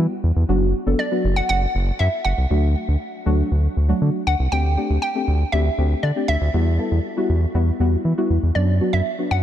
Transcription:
Already playing: G3 B3 E4 F#4
0.23 E2
0.36 E2
0.48 F#1 F#3 B3 D4 F#4
0.86 F#1 F#3 B3 D4 A4
0.99 D5
1.11 F#3 B3 D4 F#4
1.24 F#1
1.36 F#5
1.49 F#1 F#5
1.75 F#1
1.99 F#2 E5
2.25 F#1 F#5
2.38 C2
2.50 D2 F#3 A3 D4 F#4
2.88 D2
3.25 D2 F#3 A3 D4 F#4
3.51 D2
3.77 D2
3.88 F#3 A3 D4 F#4
4.02 D3
4.27 D2 F#5
4.39 C2
4.52 D2 A3 C4 D4 G4 G5
4.77 A3 C4 D4 G4
4.90 D2
5.02 G5
5.15 A3 C4 D4 G4
5.28 D2
5.52 D2 A3 C4 D4 G4 E5
5.78 D2 A3 C4 D4 G4
6.03 D3 D5
6.16 A3 C4 D4 G4
6.28 D2 E5
6.41 D2
6.53 E2 G3 B3 E4 F#4
6.78 G3 B3 E4 A4
6.91 E2
7.17 G3 B3 E4 F#4
7.29 E2
7.54 E2 G3 B3 E4 F#4
7.80 E2 G3 B3 E4 F#4
8.05 E3
8.17 G3 B3 E4 F#4
8.30 E2
8.43 E2
8.55 F#2 F#3 B3 D4 F#4 D5
8.81 F#3 B3 D4 F#4
8.93 F#2 E5
9.18 F#3 B3 D4 F#4
9.31 F#2 F#5

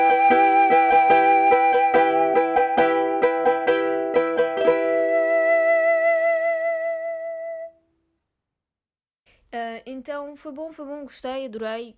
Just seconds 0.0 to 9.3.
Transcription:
Already playing: E4 E5 G5
0.10 E4 B4 G5
0.30 E4 G4 B4 E5 G5
0.70 E4 B4 E5 G5
0.91 E4 B4 G5
1.09 E4 G4 B4 E5 G5
1.51 E4 B4 E5 G5
1.73 E4 B4 G5
1.94 E4 G4 B4 E5 G5
2.35 E4 B4 E5 G5
2.56 E4 B4 G5
2.77 E4 G4 B4 E5 G5
3.22 E4 B4 E5 G5
3.46 E4 B4 G5
3.67 E4 G4 B4 E5 G5
4.14 E4 B4 E5 G5
4.37 E4 B4 G5
4.57 G4 E5
4.65 E4 B4
4.70 G5

